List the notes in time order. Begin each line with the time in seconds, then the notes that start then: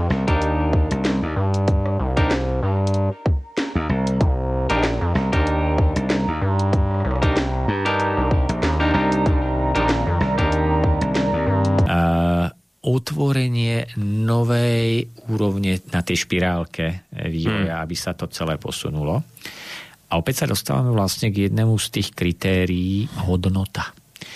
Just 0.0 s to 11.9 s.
0.10 C2, snare
0.27 D#2 D4 D#4 G4 A#4, kick, closed hi-hat
0.42 closed hi-hat
0.73 kick
0.91 C2 A#5, closed hi-hat
1.05 snare, closed hi-hat
1.23 D#2
1.36 G2
1.54 closed hi-hat
1.68 kick, closed hi-hat
1.86 cross-stick
2.00 C2
2.17 D4 D#4 G4 A#4, kick, closed hi-hat
2.31 snare, closed hi-hat
2.63 G2
2.87 closed hi-hat
2.94 closed hi-hat
3.26 kick
3.57 snare, closed hi-hat
3.75 D#2
3.89 C2
4.07 closed hi-hat
4.20 C2, kick, closed hi-hat
4.69 A#1 D4 D#4 G4 A#4, closed hi-hat
4.83 snare, closed hi-hat
5.01 F2
5.15 C2, snare
5.32 D#2 D4 D#4 G4 A#4, kick, closed hi-hat
5.47 closed hi-hat
5.78 kick
5.96 C2, closed hi-hat
6.10 snare, closed hi-hat
6.28 D#2
6.42 G2
6.59 closed hi-hat
6.73 kick, closed hi-hat
6.91 cross-stick
6.94 cross-stick
7.00 cross-stick
7.05 C2, cross-stick
7.11 cross-stick
7.16 cross-stick
7.22 D4 D#4 G4 A#4, kick, closed hi-hat
7.37 snare, closed hi-hat
7.68 G2
7.85 D4 D#4 G4 A#4, closed hi-hat
8.00 closed hi-hat
8.17 C2
8.31 kick
8.49 A#1, closed hi-hat
8.63 D#2, snare, closed hi-hat
8.80 D4 D#4 G4 A#4
8.94 C2 D4 D#4 G4 A#4
9.12 closed hi-hat
9.26 C2 D#3 C4 A#4 D5, kick, closed hi-hat
9.75 A#1 D4 D#4 G4 A#4, closed hi-hat
9.89 snare, closed hi-hat
10.07 F2
10.21 C2, snare
10.38 D#2 D4 D#4 G4 A#4, kick, closed hi-hat
10.52 closed hi-hat
10.84 kick
11.01 C2, closed hi-hat
11.15 snare, closed hi-hat
11.33 D#2
11.47 G2
11.65 closed hi-hat
11.79 kick, closed hi-hat